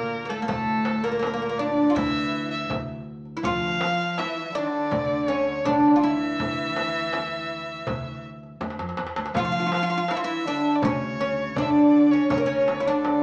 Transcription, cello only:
Already playing: A#2
0.30 A2
0.42 A#2
0.48 A2
1.03 A#2
1.96 E3
3.44 F3
4.18 E3
4.54 D3
5.65 D3
6.01 E3
9.35 F3
10.02 F3
10.08 E3
10.45 D3
10.82 C#3
11.19 C#3
11.57 D3
12.11 C#3
12.30 C#3
12.45 C#3
12.85 D3

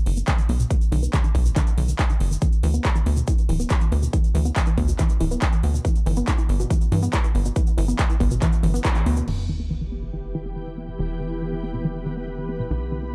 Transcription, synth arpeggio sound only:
0.06 D#3
0.17 B3
0.28 D#3
0.38 D#3
0.49 B3
0.60 B2
0.71 D#3
0.92 D#3
1.03 B3
1.13 D#3
1.24 D#3
1.35 B3
1.46 B2
1.56 D#3
1.78 D#3
1.88 D#3
1.99 D#4
2.10 D#3
2.21 D#3
2.31 D#3
2.42 E3
2.63 E3
2.74 B3
2.85 E3
2.96 E3
3.06 B3
3.17 B2
3.28 E3
3.49 E3
3.60 B3
3.70 E3
3.81 E3
3.92 B3
4.02 B2
4.13 E3
4.35 E3
4.45 B3
4.56 E3
4.67 E3
4.78 B3
4.88 B2
4.99 E3
5.21 E3
5.31 B3
5.42 E3
5.53 E3
5.64 B3
5.74 B2
5.85 E3
6.06 E3
6.17 B3
6.28 E3
6.38 E3
6.49 B3
6.60 B2
6.70 E3
6.92 E3
7.03 B3
7.13 E3
7.24 E3
7.35 B3
7.45 B2
7.56 E3
7.78 E3
7.88 B3
7.99 E3
8.10 E3
8.20 B3
8.31 B2
8.42 E3
8.63 E3
8.74 B3
8.85 E3
8.95 E3
9.06 B3
9.17 B2
9.28 E3
9.49 E3
9.60 B3
9.71 E3
9.81 E3
9.92 B3
10.03 B2
10.13 E3
10.35 E3
10.46 B3
10.56 E3
10.67 E3
10.78 B3
10.88 B2
10.99 E3
11.21 E3
11.31 B3
11.42 E3
11.53 E3
11.63 B3
11.74 B2
11.85 E3
12.06 E3
12.17 B3
12.28 E3
12.38 E3
12.49 B3
12.60 B2
12.70 D#3
12.92 D#3
13.03 B3

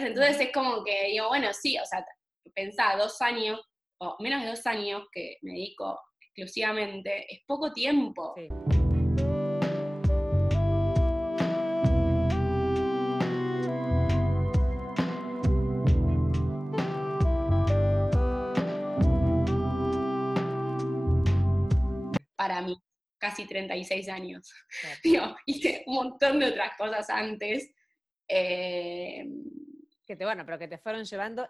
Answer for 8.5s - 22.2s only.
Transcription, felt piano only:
Already playing: E3 G3 D4 F#4
8.66 D3 G3
8.72 B3 E4
11.82 C3 G3
11.87 B3 E4
15.42 C3 G3 B3 G4
15.84 D3 G3
15.89 B3 E4
18.96 C3 G3
19.01 B3 D4
19.10 E4
22.12 B2 C3 G3

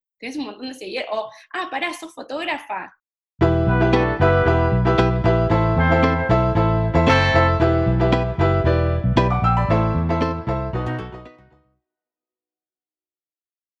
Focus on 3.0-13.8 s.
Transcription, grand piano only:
3.41 E3 E4 G4 B4 E5
3.80 E4 G4 B4 E5
4.20 E4 G4 B4 E5
4.45 E4 G4 B4 E5
4.85 E4 G4 B4 E5
5.24 E4 G4 B4 E5
5.50 A2 E4 A4 C5 E5
5.90 E4 A4 C5 E5
6.29 E4 A4 C5 E5
6.55 E4 A4 C5 E5
6.94 E4 A4 C5 E5
7.34 E4 A4 C5 E5
7.60 E3 E4 G4 B4 E5
8.00 E4 G4 B4 E5
8.39 E4 G4 B4 E5
8.65 E4 G4 B4 D5
9.17 D5 B5
9.30 F#5 D6
9.44 G5 E6
9.57 D5 B5
9.70 A2 E4 A4 C5 E5
10.09 E4 A4 C5 E5
10.47 E4 A4 C5 E5
10.73 B2 D#4 F#4 B4 D#5
11.12 D#4 F#4 B4 D#5
11.50 D#4 F#4 B4 D#5

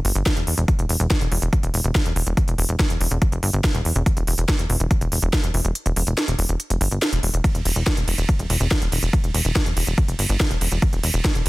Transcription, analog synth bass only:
0.05 G1
0.15 G1
0.36 E1
0.47 E1
0.58 E1
0.79 E1
0.89 E1
1.00 E1
1.21 E1
1.32 E1
1.42 E1
1.63 E1
1.74 E1
1.84 E1
2.06 E1
2.16 E1
2.27 E1
2.48 E1
2.58 E1
2.69 E1
2.90 E1
3.01 E1
3.11 E1
3.32 F1
3.43 G1
3.53 G1
3.75 E1
3.85 E1
3.96 E1
4.17 E1
4.27 E1
4.38 E1
4.59 E1
4.70 E1
4.80 E1
5.01 E1
5.12 E1
5.22 E1
5.44 E1
5.54 E1
5.65 E1
5.86 E1
5.96 E1
6.07 E1
6.28 E1
6.39 E1
6.49 E1
6.70 F1
6.81 G1
6.91 G1
7.13 E1
7.23 E1
7.34 E1
7.55 E1
7.65 E1
7.76 E1
7.97 E1
8.08 E1
8.18 E1
8.39 E1
8.50 E1
8.60 E1
8.82 E1
8.92 E1
9.03 E1
9.24 E1
9.34 E1
9.45 E1
9.66 E1
9.77 E1
9.87 E1
10.08 F1
10.19 G1
10.29 G1
10.51 E1
10.61 E1
10.72 E1
10.93 E1
11.03 E1
11.14 E1
11.35 E1

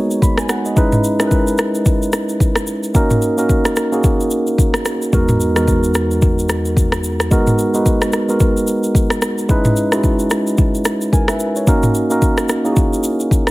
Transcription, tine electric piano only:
Already playing: G#3 A#3 B3 D#4 F#4 G#4 A#4 C#5
0.22 B5
0.38 G#5
0.49 F#5
0.66 D#5
0.76 G#3 C#4 D#4 E4 B4
1.19 G#3 C#4 D#4 E4 A#4
1.27 B4
2.94 A#3 C#4 D#4 F#4 A#4
3.37 A#3 C#4 D#4 F#4 A#4
3.92 A#3 C#4 D#4 F#4 G#4
5.12 E2 G#3 B3 D#4 F#4 A#4
5.55 E2 G#3 B3 D#4 F#4 A#4
7.31 G#3 B3 D#4 F#4 A#4
7.74 G#3 B3 D#4 F#4 B4
8.29 G#3 B3 D#4 F#4 A#4
9.49 G#3 C#4 D#4 E4 B4
9.92 G#3 C#4 D#4 E4 F#4
11.13 A#4 G#5
11.29 B4 E5
11.56 C#5
11.67 A#3 C#4 D#4 F#4 A#4
12.10 A#3 C#4 D#4 F#4 A#4
12.65 A#3 C#4 D#4 E4 G#4
12.72 F#4

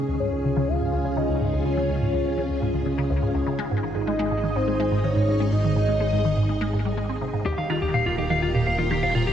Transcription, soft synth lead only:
0.20 C#5
0.68 F5
1.17 D#5
1.65 C#5
4.08 D#5
4.56 C5
5.04 C#5
5.52 D#5

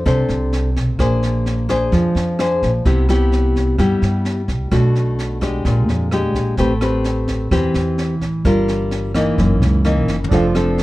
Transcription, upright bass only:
0.06 C2
0.29 C2
0.76 B1
0.99 A#1
1.92 F2
2.15 F2
2.62 A#1
2.86 C2
3.79 G2
4.02 G2
4.48 C2
4.72 B1
5.65 A#1
5.88 F2
6.35 A#1
6.58 A1
7.51 E2
7.74 E2
8.21 A1
8.45 G1
9.38 F#1
9.62 C#2
10.08 F#1
10.31 F1

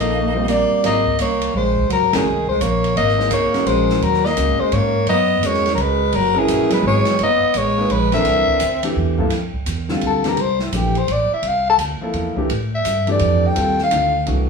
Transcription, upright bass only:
Already playing: A#1
0.70 muted upright bass stroke
0.83 G#1
1.19 C2
1.54 A#1
1.89 C#2
2.01 G#1
2.13 F#1
2.25 C2
2.60 A#1
2.96 G#1
3.30 C2
3.53 muted upright bass stroke
3.66 A#1
4.01 D#2
4.37 C#2
4.48 G#1
4.60 F#1
4.72 G#2
5.06 F#2
5.41 E2
5.76 C#2
6.13 F#1
6.48 A#1
6.70 muted upright bass stroke
6.83 G#1
7.19 F#1
7.42 muted upright bass stroke
7.54 A1
7.90 A#1
8.24 C2
8.61 D2
8.96 E2
9.31 F2
9.53 muted upright bass stroke
9.66 E2
10.02 D2
10.37 C2
10.72 A#1
11.07 A1
11.30 muted upright bass stroke
11.42 C2
11.78 D2
12.00 muted upright bass stroke
12.13 E2
12.36 muted upright bass stroke
12.50 A2
12.85 G2
13.20 F2
13.57 D#2
13.92 D2
14.28 C2

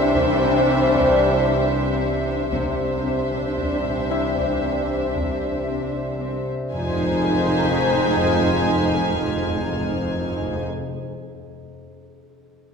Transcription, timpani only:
6.74 F2
6.81 F2
6.89 F2
6.96 F2
7.04 F2
7.11 F2
7.19 F2
7.26 F2
7.34 F2
7.41 F2
7.48 F2
7.56 F2
7.63 F2
7.71 F2
7.79 F2
7.86 F2
7.93 F2
8.01 F2
8.09 F2
8.16 F2
8.23 F2
8.31 F2
8.39 F2
8.46 F2
8.54 F2
8.61 F2
8.68 F2
8.75 F2
8.83 F2
8.90 F2
8.97 F2
9.05 F2
9.13 F2
9.20 F2
9.27 F2
9.35 F2
9.42 F2
9.50 F2
9.57 F2
9.65 F2
9.72 F2
9.80 F2
9.87 F2
9.95 F2
10.02 F2
10.10 F2
10.17 F2
10.24 F2
10.32 F2
10.40 F2
10.47 F2
10.55 F2

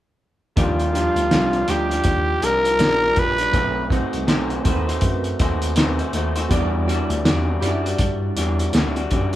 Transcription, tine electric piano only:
0.57 D#2
1.16 D2
1.31 C2
1.68 D2
2.05 D#2
2.42 C2
2.79 A#1
3.17 A#1
3.53 B1
4.13 C2
4.28 B1
4.65 D#2
5.02 F#2
5.40 D#2
6.13 D#2
6.50 E2
7.10 D2
7.24 E2
7.62 F#2
7.99 G2
8.36 E2
8.73 D2
9.11 F#2

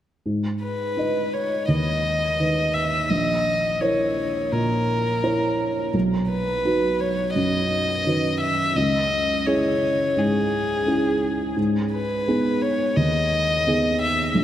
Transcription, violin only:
0.62 B4
1.33 C#5
1.70 D#5
2.73 E5
3.10 D#5
3.80 C#5
4.52 A#4
6.30 B4
7.01 C#5
7.35 D#5
8.41 E5
8.76 D#5
9.46 C#5
10.18 G#4
11.93 B4
12.62 C#5
12.96 D#5
14.02 E5

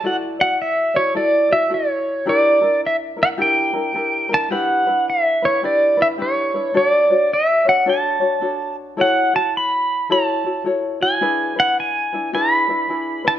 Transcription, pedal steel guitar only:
0.07 F#5
0.41 F#5
0.62 E5
0.96 C#5
1.17 D5
1.53 E5
1.74 C#5
2.29 D5
2.86 E5
3.23 F#5
3.42 G5
4.34 A5
4.52 F#5
5.10 E5
5.45 C#5
5.65 D5
6.02 E5
6.22 C#5
6.77 C#5
6.88 D5
7.33 E5
7.69 F#5
7.89 A5
9.01 F#5
9.36 A5
9.57 B5
10.12 A5
11.03 G#5
11.60 F#5
11.80 G#5
12.35 B5
13.28 A5

